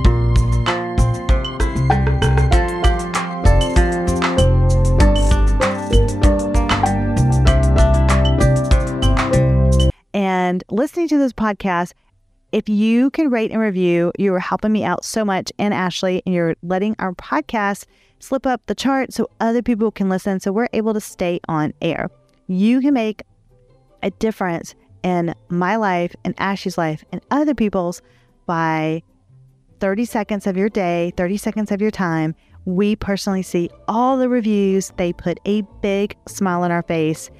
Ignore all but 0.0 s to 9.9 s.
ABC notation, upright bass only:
X:1
M:4/4
L:1/16
Q:1/4=97
K:F
V:1 name="Upright bass" clef=bass
B,,,3 z3 B,,, z4 C,,2 z C,, z | z6 F,,, z3 F,, z F,,,4 | G,,,3 z3 G,,, z4 G,,,2 z C,,2- | C,,4- C,, z C,, z3 G,,, z C,,3 z |]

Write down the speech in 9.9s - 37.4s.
and listening to this podcast. If you can rate and review, you are helping me out so much and Ashley, and you're letting our podcast slip up the chart so other people can listen so we're able to stay on air. You can make a difference in my life and Ashley's life and other people's by 30 seconds of your day, 30 seconds of your time. We personally see all the reviews. They put a big smile on our face.